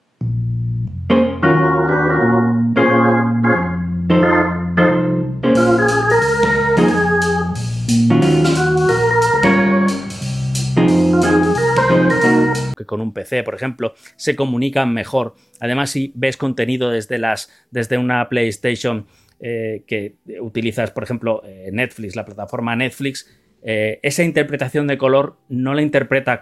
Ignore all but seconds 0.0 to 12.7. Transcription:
0.21 tonewheel organ A#1
0.87 tonewheel organ F1
1.10 hollow-body jazz guitar A#3 C#4 G#4 C5
1.42 hollow-body jazz guitar D#3 F#3 C#4 F4, tonewheel organ C#4 F4 F#4 A#4
1.54 tonewheel organ D#2
1.88 tonewheel organ D4 F#4 G4 B4
2.09 tonewheel organ C#4 F4 F#4 A#4
2.21 tonewheel organ A#2
2.76 tonewheel organ A#2 C#4 F4 G#4 C5, hollow-body jazz guitar A#3 C#4 G#4 C5
2.87 tonewheel organ A#2
3.43 tonewheel organ C#4 F4 G#4 C5
3.55 tonewheel organ F2
4.10 hollow-body jazz guitar F3 D#4 A4 C5
4.21 tonewheel organ F2 D#4 F4 A4 C5
4.77 hollow-body jazz guitar F3 D#4 A4 C5, tonewheel organ D#4 F4 A4 C5
4.88 tonewheel organ C2
5.43 tonewheel organ C2, hollow-body jazz guitar A#3 C#4 G#4 C5
5.55 tonewheel organ A#1 F4, open hi-hat
5.79 tonewheel organ G#4
5.88 closed hi-hat
6.03 tonewheel organ G#4
6.10 tonewheel organ A#4, open hi-hat
6.22 tonewheel organ C#2, open hi-hat
6.43 tonewheel organ A#4, kick, ride
6.77 hollow-body jazz guitar F3 A#3 D#4 G#4, tonewheel organ G#4, open hi-hat
6.88 tonewheel organ F2 G#4, open hi-hat
7.21 closed hi-hat
7.55 tonewheel organ A#1, open hi-hat
7.88 tonewheel organ A#2, closed hi-hat
8.10 hollow-body jazz guitar D#3 F#3 C#4 F4
8.21 tonewheel organ D#2, hollow-body jazz guitar D#3 F#3 C#4 F4, open hi-hat
8.44 tonewheel organ F4, snare
8.55 tonewheel organ F#4, closed hi-hat
8.77 open hi-hat
8.89 tonewheel organ A#1 A#4, open hi-hat
9.11 tonewheel organ A#4
9.22 closed hi-hat
9.33 tonewheel organ C#2 A#4
9.43 tonewheel organ G#1 C#5, hollow-body jazz guitar G3 C#4 F4 A#4, kick, ride
9.54 tonewheel organ G1
9.88 closed hi-hat
10.10 tonewheel organ G1, open hi-hat
10.21 tonewheel organ C2, open hi-hat
10.55 closed hi-hat
10.77 hollow-body jazz guitar F3 C4 D#4 G#4
10.88 tonewheel organ F2, open hi-hat
11.13 tonewheel organ F4
11.21 hollow-body jazz guitar F3 C4 D#4 G#4, tonewheel organ G#4, closed hi-hat
11.43 open hi-hat
11.55 tonewheel organ C2 A#4, open hi-hat
11.76 tonewheel organ C5, kick, ride
11.89 hollow-body jazz guitar F3 C4 D#4 G#4
12.10 tonewheel organ C2 A#4, open hi-hat
12.21 tonewheel organ C2, hollow-body jazz guitar A#3 D#4 F#4, open hi-hat
12.55 closed hi-hat

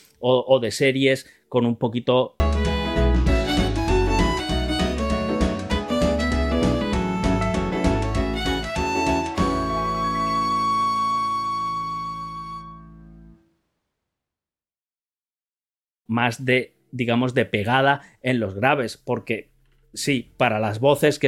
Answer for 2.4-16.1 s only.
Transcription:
Already playing: upright bass D2, hollow-body jazz guitar G#3, fiddle C#5
2.53 hollow-body jazz guitar G#3, fiddle B4, ride
2.65 upright bass C#2, hollow-body jazz guitar E3 G#3 B3 E4 G#4, kick, ride
2.84 honky-tonk piano G#3 B3 E4 G#4 B4
2.95 upright bass B1, hollow-body jazz guitar E3 G#3 B3 E4 G#4, hi-hat pedal
3.15 snare
3.26 upright bass A1, hollow-body jazz guitar C#3 E3 A3 C#4 F#4, fiddle E5, kick, crash
3.46 hollow-body jazz guitar D4, fiddle F#5
3.57 upright bass G#1, hollow-body jazz guitar C#3 E3 A3 C#4 F#4, fiddle F#5, kick, snare, hi-hat pedal, ride
3.76 hollow-body jazz guitar E4, fiddle G#5, ride
3.87 upright bass F#1, hollow-body jazz guitar C#3 E3 A3 C#4 F#4, fiddle A5, kick, ride
4.06 honky-tonk piano A3 C#4 E4 F#4 A4, hollow-body jazz guitar F#4, fiddle A5
4.18 upright bass A1, hollow-body jazz guitar C#3 E3 A3 C#4 F#4, fiddle B5, kick, snare, hi-hat pedal, ride
4.37 hollow-body jazz guitar D#4, fiddle F#5, muted upright bass stroke, ride
4.49 upright bass B1, hollow-body jazz guitar B2 F#3 A3 D#4 F#4, kick, ride
4.67 hollow-body jazz guitar D#4, fiddle F#5
4.79 upright bass C#2, hollow-body jazz guitar B2 F#3 A3 B3 D#4 F#4, fiddle D#5, kick, snare, hi-hat pedal, ride
4.98 hollow-body jazz guitar A3, fiddle C#5, ride
5.10 upright bass D#2, hollow-body jazz guitar B2 F#3 A3 D#4 F#4, kick, ride
5.28 honky-tonk piano A3 B3 D#4 F#4 A4
5.40 upright bass F#2, hollow-body jazz guitar B2 F#3 A3 D#4 F#4, kick, snare, hi-hat pedal, ride
5.59 ride
5.70 upright bass E2, hollow-body jazz guitar E3 G#3 B3 D4 G#4, fiddle B4, kick, ride
5.88 hollow-body jazz guitar B3, fiddle D5
6.01 upright bass D2, hollow-body jazz guitar E3 B3 D4 G#4, kick, snare, hi-hat pedal, ride
6.19 hollow-body jazz guitar B3, fiddle E5, ride
6.30 upright bass C#2, hollow-body jazz guitar E3 B3 D4 G#4, kick, ride
6.50 honky-tonk piano G#3 B3 D4 E4 G#4, hollow-body jazz guitar B3, fiddle D5
6.61 upright bass B1, hollow-body jazz guitar E3 B3 D4 G#4, kick, snare, hi-hat pedal, ride
6.81 hollow-body jazz guitar G#3, fiddle B4, muted upright bass stroke
6.91 upright bass A1, hollow-body jazz guitar C#3 E3 F#3 A3 C#4 F#4, fiddle A4, kick, ride
7.23 upright bass G#1, hollow-body jazz guitar C#3 E3 A3 C#4 F#4, kick, snare, hi-hat pedal, ride
7.41 electric slide guitar E5, ride
7.53 upright bass F#1, hollow-body jazz guitar C#3 E3 A3 C#4 F#4, electric slide guitar C#5, kick, ride
7.72 honky-tonk piano A3 C#4 E4 F#4 A4, fiddle A4, electric slide guitar B4, muted upright bass stroke
7.83 upright bass G#1, hollow-body jazz guitar C#3 E3 A3 C#4 F#4, electric slide guitar A4, kick, snare, hi-hat pedal, ride
8.02 fiddle C#5, ride
8.15 upright bass A1, hollow-body jazz guitar C#3 E3 A3 C#4 F#4, fiddle E5, kick, ride
8.35 fiddle F#5
8.45 hollow-body jazz guitar C#3 E3 A3 C#4 F#4, kick, hi-hat pedal, ride
8.64 fiddle E5, ride
8.76 upright bass E2, hollow-body jazz guitar C#3 E3 A3 C#4 F#4, fiddle A5, kick, ride
8.95 honky-tonk piano C#4 E4 F#4 A4
9.06 hollow-body jazz guitar C#3 E3 A3 C#4 F#4, kick, hi-hat pedal, ride
9.26 ride
9.36 upright bass A1, honky-tonk piano A2 A3 C#4 F#4 B4, hollow-body jazz guitar A2 C#3 E3 A3 C#4, fiddle C#6, snare, floor tom, open hi-hat
9.41 hollow-body jazz guitar F#4
9.69 honky-tonk piano E5
9.76 honky-tonk piano G#5
9.85 honky-tonk piano B5
9.94 honky-tonk piano E6
10.04 honky-tonk piano G#6
10.15 honky-tonk piano B6
10.27 honky-tonk piano E7

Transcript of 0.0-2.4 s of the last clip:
o, de series con un poquito